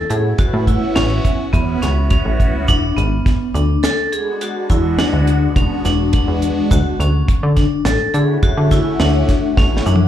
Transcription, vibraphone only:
0.10 G#4
0.39 F#4
0.67 E4
0.96 C#4
1.53 B3
1.82 C#4
2.11 C#4
2.68 D4
2.97 B3
3.54 D4
3.83 A4
4.12 G#4
4.42 F#4
4.70 E4
4.99 D4
5.57 C#4
5.85 D4
6.14 D4
6.71 F#4
7.00 C#4
7.56 D4
7.85 A4
8.14 G#4
8.43 F#4
8.72 E4
9.00 D4
9.57 C#4
9.86 D4

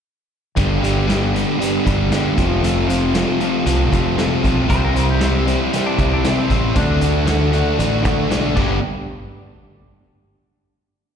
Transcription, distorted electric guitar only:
0.57 G2 D3 G3 B3 D4 G4
0.84 G2 D3 G3 B3 D4 G4
1.09 G2 D3 G3 B3 D4 G4
1.33 G2 D3 G3 B3 D4 G4
1.59 G2 D3 G3 B3 D4 G4
1.86 G2 D3 G3 B3 D4 G4
2.11 G2 D3 G3 B3 D4 G4
2.38 F2 C3 F3 A3 C4 F4
2.63 F2 C3 F3 A3 C4 F4
2.88 F2 C3 F3 A3 C4 F4
3.15 F2 C3 F3 A3 C4 F4
3.40 F2 C3 F3 A3 C4 F4
3.66 F2 C3 F3 A3 C4 F4
3.93 F2 C3 F3 A3 C4 F4
4.18 F2 C3 F3 A3 C4 F4
4.45 F2 C3 F3 A3 C4 F4
4.69 C3 E3 G3 C4 E4
4.95 C3 E3 G3 C4 E4
5.21 C3 E3 G3 C4 E4
5.46 C3 E3 G3 C4 E4
5.73 C3 E3 G3 C4 E4
5.99 C3 E3 G3 C4 E4
6.25 C3 E3 G3 C4 E4
6.51 C3 E3 G3 C4 E4
6.77 D3 A3 D4 F#4
7.03 D3 A3 D4 F#4
7.28 D3 A3 D4 F#4
7.53 D3 A3 D4 F#4
7.80 D3 A3 D4 F#4
8.06 D3 A3 D4 F#4
8.31 D3 A3 D4 F#4
8.57 G2 D3 G3 B3 D4 G4

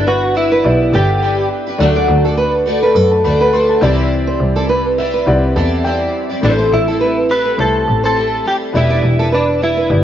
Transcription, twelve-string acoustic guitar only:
Already playing: D4 E4 B4
0.35 B3 D4 E4 B4
0.93 B3 D4 E4 B4
1.22 B3 D4 E4 B4
1.67 D4 E4 B4
1.80 D3 F#3 A3 D4 F#4 D5
2.25 A3 D4 F#4 D5
2.66 A3 D4 F#4 D5
3.24 A3 D4 F#4 D5
3.52 A3 D4 F#4 D5
3.82 C3 E3 G3 C4 E4 D5
4.55 G3 C4 E4 D5
4.98 G3 C4 E4 D5
5.56 G3 C4 E4 D5
5.85 G3 C4 E4 D5
6.30 G3 C4 E4 D5
6.43 A2 E3 G3 C4 E4 A4
6.88 G3 C4 E4 A4
7.29 G3 C4 E4 A4
8.03 G3 C4 E4 A4
8.16 G3 C4 E4 A4
8.45 G3 C4 E4 A4
8.75 E3 G3 D4 E4 B4
9.19 D4 E4 B4
9.61 G3 D4 E4 B4

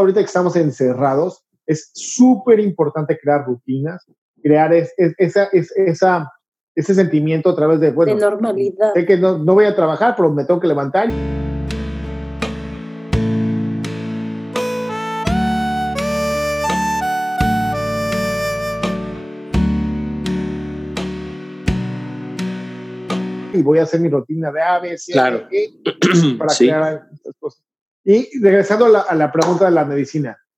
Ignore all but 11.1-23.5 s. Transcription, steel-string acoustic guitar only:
Already playing: C#3 E3 A3 C#4 A4
11.68 E3 A3 C#4 A4
12.04 A3 C#4 A4
12.40 E3 A3 C#4 A4
13.12 C#3 E3 A3 C#4 A4
13.83 E3 A3 C#4 A4
14.55 E3 A3 C#4 A4
15.26 D3 F#3 A3 D4 A4
15.97 F#3 A3 D4 A4
16.33 A3 D4 A4
16.68 F#3 A3 D4 A4
17.39 D3 F#3 A3 D4 A4
18.10 F#3 A3 D4 A4
18.82 F#3 A3 D4 A4
19.53 D3 F#3 B3 D4 F#4
20.24 F#3 B3 D4 F#4
20.95 F#3 B3 D4 F#4
21.66 D3 F#3 B3 D4 F#4
22.37 F#3 B3 D4 F#4
23.08 F#3 B3 D4 F#4

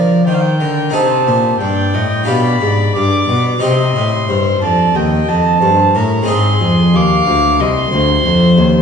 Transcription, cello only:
Already playing: F3
0.26 D#3
0.61 D3
0.94 C3
1.27 A#2
1.61 G2
1.95 A2
2.29 B2
2.62 G#2
2.95 G2
3.29 B2
3.62 C3
3.96 A2
4.30 G2
4.62 F2
4.96 D#2
5.29 F2
5.62 G2
5.95 A2
6.29 G#2
6.61 F2
6.95 D#2
7.27 D2
7.60 C2
7.92 D2
8.25 F2
8.58 D#2

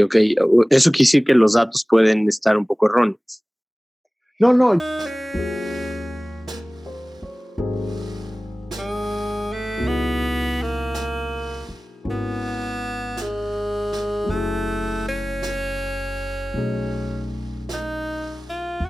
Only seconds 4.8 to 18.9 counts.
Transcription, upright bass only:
Already playing: D#2
5.35 D#2
7.22 muted upright bass stroke
7.58 G#1
9.81 C#2
11.69 muted upright bass stroke
12.05 G#1
14.29 F#1
16.54 B1
18.80 E2

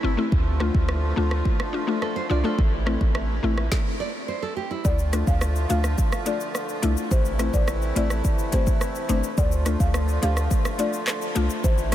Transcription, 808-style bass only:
0.04 G1
0.32 D2
0.74 D2
1.17 D2
2.30 C2
2.58 A1
3.01 A1
3.43 A1
4.85 D2
5.27 D2
5.70 D2
6.83 C2
7.11 A1
7.54 A1
7.96 A1
9.09 G1
9.38 D2
9.80 D2
10.23 D2
11.36 C2
11.64 A1

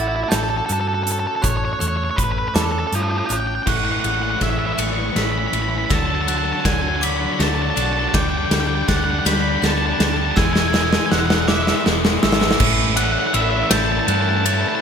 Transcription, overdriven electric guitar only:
3.66 A2 E3
3.72 A2 E3
3.82 A2 E3
3.89 A2 E3
3.97 A2 E3
4.05 A2 E3
4.13 A2 E3
4.19 A2 E3
4.28 A2 E3
4.36 A2 E3
4.44 A2 E3
4.51 A2 E3
4.59 A2 E3
4.67 A2 E3
4.74 A2 E3
4.82 A2 E3
4.90 A2 E3
4.97 A2 E3
5.04 A2 E3
5.12 A2 E3
5.20 A2 E3
5.28 A2 E3
5.35 A2 E3
5.44 A2 E3
5.52 A2 E3
5.59 A2 E3
5.67 A2 E3
5.75 A2 E3
5.82 A2 E3
5.90 D3 F#3
5.98 D3 F#3
6.04 D3 F#3
6.13 D3 F#3
6.21 D3 F#3
6.28 D3 F#3
6.35 D3 F#3
6.43 D3 F#3
6.51 D3 F#3
6.58 D3 F#3
6.67 D3 F#3
6.74 D3 F#3
6.82 D3 F#3
6.89 D3 F#3
6.96 D3 F#3
7.04 D3 F#3
7.11 D3 F#3
7.20 D3 F#3
7.27 D3 F#3
7.35 D3 F#3
7.44 D3 F#3
7.50 D3 F#3
7.58 D3 F#3
7.66 D3 F#3
7.74 D3 F#3
7.82 D3 F#3
7.89 D3 F#3
7.96 D3 F#3
8.05 D3 F#3
8.13 D3 G3
8.20 D3 G3
8.28 D3 G3
8.37 D3 G3
8.43 D3 G3
8.51 D3 G3
8.59 D3 G3
8.67 D3 G3
8.75 D3 G3
8.82 D3 G3
8.90 D3 G3
8.97 D3 G3
9.05 D3 G3
9.13 D3 G3
9.21 D3 G3
9.28 D3 G3
9.36 D3 G3
9.43 D3 G3
9.52 D3 G3
9.60 D3 G3
9.68 D3 G3
9.74 D3 G3
9.83 D3 G3
9.89 D3 G3
9.98 D3 G3
10.05 D3 G3
10.13 D3 G3
10.21 D3 G3
10.28 D3 G3
10.37 E3 G#3
10.44 E3 G#3
10.52 E3 G#3
10.59 E3 G#3
10.68 E3 G#3
10.76 E3 G#3
10.83 E3 G#3
10.91 E3 G#3
10.99 E3 G#3
11.06 E3 G#3
11.14 E3 G#3
11.22 E3 G#3
11.28 E3 G#3
11.36 E3 G#3
11.44 E3 G#3
11.52 E3 G#3
11.60 E3 G#3
11.67 E3 G#3
11.75 E3 G#3
11.83 E3 G#3
11.90 E3 G#3
11.97 E3 G#3
12.05 E3 G#3
12.13 E3 G#3
12.21 E3 G#3
12.29 E3 G#3
12.37 E3 G#3
12.44 E3 G#3
12.52 E3 G#3
12.60 A2 E3 A3 C#4 E4
12.97 A2 E3 A3 C#4 E4
13.33 A2 E3 A3 C#4 E4
13.71 A2 E3 A3 C#4 E4
14.07 A2 E3 A3 C#4 E4
14.44 A2 E3 A3 C#4 E4

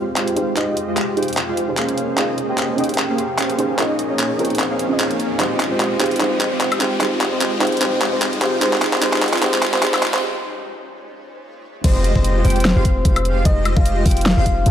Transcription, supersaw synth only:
0.16 G#3 F4 G4 C5 F5
0.57 G#3 F4 G4 C5 D#5
0.88 G#3 F4 G4 C5 D#5
1.17 G#3 F4 G4 C5 G5
1.48 G#3 F4 G4 C5 F5
1.77 A#3 C#4 G#4 C5 F5
2.18 A#3 C#4 G#4 C5 D#5
2.49 A#3 C#4 G#4 C5 D#5
2.78 A#3 C#4 G#4 C5 G5
3.09 A#3 C#4 G#4 C5 F5
3.39 A#3 C#4 G#4 C5 F5
3.79 A#3 D#4 G#4 C#5 D#5
4.10 A#3 D#4 G#4 C#5 D#5
4.39 A#3 D#4 G#4 C#5 G5
4.70 A#3 D#4 G#4 C#5 F5
5.00 A#3 D#4 G#4 C#5 F5
5.40 G#3 F4 G4 C5 D#5
5.71 G#3 F4 G4 C5 D#5
6.00 G#3 F4 G4 C5 G5
6.20 G#3 F4 G4 C5 D#5
6.52 G#3 F4 G4 C5 D#5
6.81 G#3 F4 G4 C5 G5
7.01 G#3 F4 G4 C5 D#5
7.32 G#3 F4 G4 C5 D#5
7.61 G#3 F4 G4 C5 G5
7.81 G#3 F4 G4 C5 D#5
8.13 G#3 F4 G4 C5 D#5
8.42 G#3 F4 G4 C5 G5
8.62 G#3 F4 G4 C5 D#5
8.93 G#3 F4 G4 C5 D#5
9.02 G#3 F4 G4 C5 D#5
9.33 G#3 F4 G4 C5 D#5
9.43 G#3 F4 G4 C5 D#5
9.74 G#3 F4 G4 C5 D#5
9.83 G#3 F4 G4 C5 D#5
10.14 G#3 F4 G4 C5 D#5
11.84 G#3 F4 G4 C5 D#5
12.16 G#3 G4 C5 D#5
12.45 G#3 F4 G4 C5 G5
12.76 G#3 F4 G4 C5 F5
13.05 G#3 F4 G4 C5 F5
13.45 G#3 G4
13.77 G#3 F4 G4 C5 D#5
14.06 F4 G4 C5
14.37 G#3 F4 G4 C5 F5
14.66 A#3 C#4 G#4 C5 F5

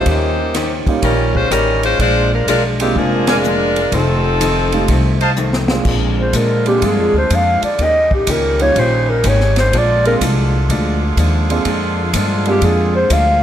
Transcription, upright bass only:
0.06 D#2
0.86 muted upright bass stroke
1.02 A#1
1.51 A1
1.99 A#1
2.47 B1
2.95 F1
3.92 F1
4.88 C2
5.85 A#1
6.33 A#2
6.82 G2
6.98 F2
7.13 D2
7.30 F2
7.62 muted upright bass stroke
7.79 D#2
8.27 C#2
8.75 A#1
9.24 G#1
9.72 A#1
10.20 C2
10.69 D2
11.17 D#2
11.65 F2
12.13 G2
12.62 F2
13.10 D2

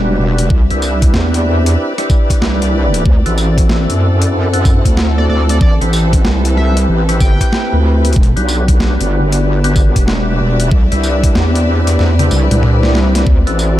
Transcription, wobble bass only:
Already playing: E1
0.18 E1
0.50 C2
0.71 C2
1.14 E2
2.42 C2
3.05 D2
3.26 A1
3.70 A1
3.90 F#2
4.85 D2
5.29 D2
5.61 A1
5.81 A1
6.24 C2
6.88 A1
7.21 G1
7.72 D2
8.16 E1
8.36 B1
8.80 B1
9.00 G1
9.96 E1
10.39 E1
10.71 C2
10.91 C2
11.35 E2
11.99 E2
12.31 C2
12.51 C2
13.26 D2
13.47 A1

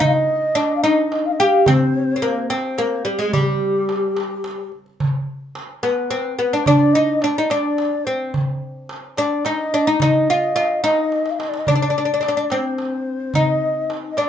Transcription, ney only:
0.01 D#5
0.07 F5
0.13 D#5
0.76 F5
0.82 D#5
1.25 F5
1.32 D#5
1.39 F5
1.67 C5
2.49 C5
3.07 G4
3.20 G4 G#4
3.27 G#4
3.34 G4
5.83 B4
6.37 B4
6.64 D5
6.93 D#5
7.21 D5
7.49 D5
8.04 C5
9.17 D5
9.45 D#5
10.01 D#5
10.84 D#5
11.30 F5
11.38 D#5
11.48 D5
11.58 D#5
11.66 D5
12.51 C5
13.35 D#5
14.11 D#5
14.19 D5

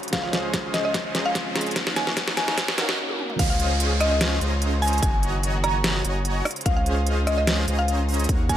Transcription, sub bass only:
0.13 C#2
1.15 C#2
1.76 D#2
2.78 D#2
3.39 C#2
4.41 C#2
5.03 F#1
6.05 F#1
6.66 C#2
7.68 C#2
8.29 D#2

